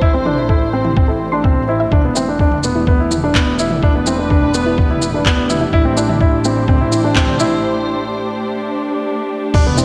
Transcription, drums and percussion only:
0.02 kick loud
0.25 mid tom medium
0.49 kick medium
0.84 mid tom medium
0.97 kick loud
1.44 kick loud
1.44 mid tom medium
1.92 kick loud
1.92 mid tom medium
2.16 shaker medium
2.39 kick medium
2.51 mid tom medium
2.63 shaker medium
2.87 kick loud
3.11 mid tom medium
3.11 shaker medium
3.35 kick medium
3.35 clap medium
3.59 shaker medium
3.71 mid tom medium
3.83 kick loud
4.06 shaker medium
4.30 kick medium
4.30 mid tom medium
4.54 shaker medium
4.78 kick loud
4.90 mid tom medium
5.02 shaker medium
5.25 kick medium
5.25 clap medium
5.50 mid tom medium
5.50 shaker medium
5.73 kick loud
5.97 shaker medium
6.09 mid tom medium
6.21 kick medium
6.45 shaker medium
6.68 kick loud
6.68 mid tom medium
6.92 shaker medium
7.16 kick medium
7.16 clap medium
7.27 mid tom medium
7.40 shaker medium
9.54 kick loud
9.54 crash loud
9.66 mid tom medium
9.78 shaker medium

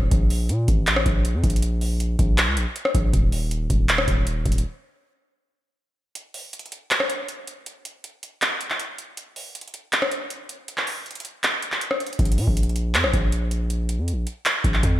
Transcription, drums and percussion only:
0.11 kick loud
0.11 closed hi-hat medium
0.30 open hi-hat medium
0.49 closed hi-hat medium
0.68 kick loud
0.68 closed hi-hat medium
0.87 clap loud
0.87 closed hi-hat medium
0.96 cross-stick loud
1.06 kick loud
1.06 closed hi-hat medium
1.25 closed hi-hat medium
1.44 kick medium
1.44 closed hi-hat medium
1.50 closed hi-hat medium
1.56 closed hi-hat medium
1.62 closed hi-hat medium
1.81 open hi-hat medium
2.00 closed hi-hat medium
2.19 kick loud
2.19 closed hi-hat medium
2.38 clap loud
2.38 closed hi-hat medium
2.57 closed hi-hat medium
2.76 closed hi-hat medium
2.85 cross-stick medium
2.95 kick medium
2.95 closed hi-hat medium
3.13 kick loud
3.13 closed hi-hat medium
3.32 open hi-hat medium
3.51 closed hi-hat medium
3.70 kick loud
3.70 closed hi-hat medium
3.89 clap loud
3.89 closed hi-hat medium
3.98 cross-stick loud
4.08 kick loud
4.08 closed hi-hat medium
4.27 closed hi-hat medium
4.46 kick medium
4.46 closed hi-hat medium
4.52 closed hi-hat medium
4.58 closed hi-hat medium
6.15 closed hi-hat medium
6.34 open hi-hat medium
6.53 closed hi-hat medium
6.59 closed hi-hat medium
6.66 closed hi-hat soft
6.72 closed hi-hat medium
6.91 clap loud
6.91 closed hi-hat medium
7.00 cross-stick loud
7.10 closed hi-hat medium
7.29 closed hi-hat medium
7.47 closed hi-hat medium
7.66 closed hi-hat medium
7.85 closed hi-hat medium
8.04 closed hi-hat medium
8.23 closed hi-hat medium
8.42 clap loud
8.42 closed hi-hat medium
8.61 closed hi-hat medium
8.70 clap medium
8.80 closed hi-hat medium
8.98 closed hi-hat medium
9.17 closed hi-hat medium
9.36 open hi-hat medium
9.55 closed hi-hat medium
9.61 closed hi-hat medium
9.68 closed hi-hat soft
9.74 closed hi-hat medium
9.93 clap loud
9.93 closed hi-hat medium
10.02 cross-stick loud
10.11 closed hi-hat medium
10.30 closed hi-hat medium
10.49 closed hi-hat medium
10.68 closed hi-hat medium
10.78 clap medium
10.87 open hi-hat medium
11.06 closed hi-hat soft
11.11 closed hi-hat medium
11.15 closed hi-hat medium
11.20 closed hi-hat medium
11.25 closed hi-hat medium
11.44 clap loud
11.44 closed hi-hat medium
11.62 closed hi-hat medium
11.72 clap medium
11.81 closed hi-hat medium
11.91 cross-stick medium
12.00 closed hi-hat soft
12.07 closed hi-hat medium
12.13 closed hi-hat medium
12.19 kick loud
12.19 closed hi-hat medium
12.25 closed hi-hat medium
12.32 closed hi-hat medium
12.38 open hi-hat medium
12.47 kick loud
12.57 closed hi-hat medium
12.63 closed hi-hat medium
12.69 closed hi-hat soft
12.76 closed hi-hat medium
12.95 clap loud
12.95 closed hi-hat medium
13.04 cross-stick loud
13.13 kick loud
13.13 closed hi-hat medium
13.32 closed hi-hat medium
13.51 closed hi-hat medium
13.70 closed hi-hat medium
13.89 closed hi-hat medium
14.08 closed hi-hat medium
14.27 closed hi-hat medium
14.46 clap loud
14.46 closed hi-hat medium
14.64 kick loud
14.64 closed hi-hat medium
14.74 clap medium
14.83 kick medium
14.83 closed hi-hat medium

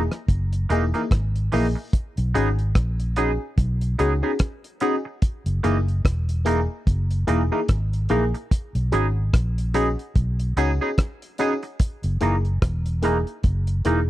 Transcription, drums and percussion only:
0.12 cross-stick medium
0.12 closed hi-hat soft
0.28 kick loud
0.28 closed hi-hat medium
0.53 closed hi-hat medium
0.70 closed hi-hat medium
0.94 closed hi-hat soft
1.11 kick loud
1.11 cross-stick loud
1.11 closed hi-hat medium
1.36 closed hi-hat soft
1.52 open hi-hat medium
1.93 kick loud
1.93 closed hi-hat loud
2.17 closed hi-hat medium
2.35 closed hi-hat medium
2.59 closed hi-hat soft
2.75 kick loud
2.75 cross-stick loud
2.75 closed hi-hat medium
3.00 closed hi-hat medium
3.16 closed hi-hat medium
3.58 kick loud
3.58 closed hi-hat medium
3.81 closed hi-hat medium
3.99 closed hi-hat medium
4.39 kick loud
4.39 cross-stick loud
4.39 closed hi-hat medium
4.64 closed hi-hat soft
4.80 closed hi-hat medium
5.22 kick loud
5.22 closed hi-hat medium
5.46 closed hi-hat medium
5.64 closed hi-hat medium
5.88 closed hi-hat soft
6.05 kick loud
6.05 cross-stick loud
6.05 closed hi-hat medium
6.29 closed hi-hat medium
6.46 closed hi-hat medium
6.87 kick loud
6.87 closed hi-hat medium
7.11 closed hi-hat medium
7.28 closed hi-hat medium
7.68 kick loud
7.68 cross-stick loud
7.68 closed hi-hat medium
7.93 closed hi-hat soft
8.09 closed hi-hat medium
8.35 closed hi-hat soft
8.51 kick loud
8.51 closed hi-hat loud
8.75 closed hi-hat medium
8.92 closed hi-hat medium
9.33 kick loud
9.33 cross-stick loud
9.33 closed hi-hat medium
9.58 closed hi-hat medium
9.74 closed hi-hat medium
9.99 closed hi-hat soft
10.16 kick loud
10.16 closed hi-hat medium
10.40 closed hi-hat medium
10.57 closed hi-hat medium
10.98 kick loud
10.98 cross-stick loud
10.98 closed hi-hat medium
11.22 closed hi-hat soft
11.38 closed hi-hat medium
11.63 closed hi-hat soft
11.80 kick loud
11.80 closed hi-hat loud
12.03 closed hi-hat medium
12.21 closed hi-hat medium
12.45 closed hi-hat soft
12.62 kick loud
12.62 cross-stick loud
12.62 closed hi-hat medium
12.86 closed hi-hat medium
13.03 closed hi-hat medium
13.27 closed hi-hat soft
13.44 kick loud
13.44 closed hi-hat medium
13.67 closed hi-hat soft
13.85 closed hi-hat medium

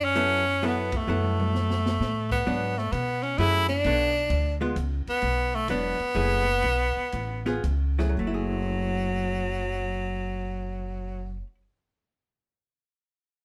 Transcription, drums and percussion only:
0.15 closed hi-hat medium
0.62 open hi-hat soft
0.92 kick medium
0.92 ride medium
1.24 high tom medium
1.40 high tom medium
1.55 snare medium
1.70 snare medium
1.86 snare medium
2.01 snare medium
2.31 kick medium
2.31 crash medium
2.78 snare soft
2.92 hi-hat pedal medium
2.92 ride medium
3.23 ride soft
3.38 ride medium
3.70 snare soft
3.84 ride medium
4.30 ride medium
4.76 hi-hat pedal medium
4.76 ride medium
5.07 ride soft
5.22 ride medium
5.68 hi-hat pedal soft
5.68 ride medium
6.00 ride soft
6.15 ride soft
6.62 ride medium
7.12 hi-hat pedal soft
7.12 ride medium
7.46 snare soft
7.46 ride soft
7.64 hi-hat pedal medium
7.64 ride medium
7.99 snare medium

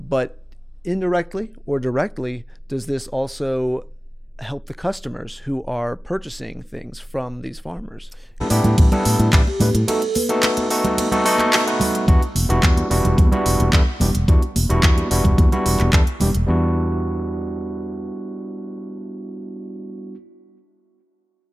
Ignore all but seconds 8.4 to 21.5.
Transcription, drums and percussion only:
8.50 open hi-hat loud
8.50 muted conga medium
8.50 cabasa loud
8.64 closed hi-hat soft
8.64 low conga medium
8.64 cabasa medium
8.78 kick loud
8.78 closed hi-hat medium
8.78 ride medium
8.78 high conga medium
8.78 cabasa soft
8.92 closed hi-hat soft
8.92 muted conga medium
8.92 low conga medium
9.05 open hi-hat loud
9.05 cabasa medium
9.19 closed hi-hat soft
9.19 high conga medium
9.19 cabasa medium
9.33 kick loud
9.33 clap loud
9.33 closed hi-hat medium
9.33 ride medium
9.33 cabasa soft
9.47 muted conga medium
9.60 open hi-hat loud
9.60 high conga medium
9.60 low conga loud
9.60 cabasa medium
9.75 closed hi-hat medium
9.75 cabasa medium
9.88 closed hi-hat medium
9.88 ride medium
9.88 muted conga medium
9.88 cabasa soft
10.02 closed hi-hat soft
10.15 open hi-hat loud
10.15 high conga medium
10.15 cabasa loud
10.29 closed hi-hat soft
10.29 cabasa medium
10.42 clap loud
10.42 closed hi-hat medium
10.42 ride medium
10.42 muted conga medium
10.42 cabasa soft
10.57 closed hi-hat medium
10.57 high conga medium
10.70 open hi-hat loud
10.70 cabasa medium
10.84 closed hi-hat soft
10.84 muted conga medium
10.84 low conga medium
10.84 cabasa medium
10.98 closed hi-hat medium
10.98 ride medium
10.98 high conga medium
10.98 cabasa soft
11.12 closed hi-hat soft
11.12 low conga medium
11.25 open hi-hat loud
11.25 cabasa medium
11.38 clap soft
11.38 closed hi-hat soft
11.38 muted conga medium
11.38 high conga medium
11.38 cabasa medium
11.53 clap loud
11.53 open hi-hat medium
11.53 ride medium
11.53 cabasa soft
11.68 closed hi-hat soft
11.80 open hi-hat loud
11.80 muted conga medium
11.80 high conga medium
11.80 low conga loud
11.80 cabasa loud
11.95 closed hi-hat medium
11.95 cabasa medium
12.08 kick loud
12.08 closed hi-hat medium
12.22 closed hi-hat soft
12.35 open hi-hat loud
12.35 high conga medium
12.50 closed hi-hat soft
12.63 kick loud
12.63 clap loud
12.63 closed hi-hat medium
12.77 closed hi-hat medium
12.77 high conga medium
12.91 open hi-hat loud
13.05 closed hi-hat soft
13.05 low conga medium
13.18 kick loud
13.18 closed hi-hat medium
13.18 high conga medium
13.32 closed hi-hat soft
13.32 low conga medium
13.46 open hi-hat loud
13.60 closed hi-hat soft
13.60 high conga medium
13.73 kick loud
13.73 clap loud
13.73 closed hi-hat medium
14.00 open hi-hat loud
14.00 high conga medium
14.00 low conga medium
14.15 closed hi-hat medium
14.28 kick loud
14.28 closed hi-hat medium
14.42 closed hi-hat soft
14.56 open hi-hat loud
14.56 high conga medium
14.70 closed hi-hat soft
14.83 kick loud
14.83 clap loud
14.83 closed hi-hat medium
14.97 closed hi-hat soft
14.97 high conga medium
15.11 open hi-hat loud
15.24 kick medium
15.24 closed hi-hat soft
15.24 low conga medium
15.38 kick loud
15.38 closed hi-hat medium
15.38 high conga medium
15.52 closed hi-hat soft
15.52 low conga medium
15.66 open hi-hat loud
15.80 clap soft
15.80 closed hi-hat soft
15.80 high conga medium
15.93 kick loud
15.93 clap loud
15.93 closed hi-hat medium
16.07 closed hi-hat soft
16.20 open hi-hat loud
16.20 high conga medium
16.20 low conga medium
16.35 closed hi-hat soft

